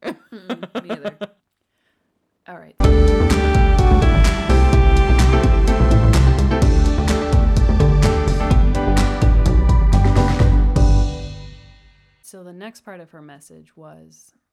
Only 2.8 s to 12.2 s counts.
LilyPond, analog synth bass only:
\new Staff \with { instrumentName = "Analog synth bass" } { \clef bass \time 4/4 \key g \major \tempo 4 = 127 d,8. e,16 d,8 r8. d,16 r16 a,,16 r8 c,8 | c,8. b,,16 c,8 r8. b,,16 a,,16 a,,16 c,8 cis,16 r16 | d,8. d,8 r16 e,8 r16 d,16 d8 d,8 fis,,8 | g,,8. g,,8 r16 a,,8 b,,8 r8 g,,8 fis,,8 |
g,,16 r8 g,,8 r2 r8. | }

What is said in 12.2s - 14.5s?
So the next part of her message was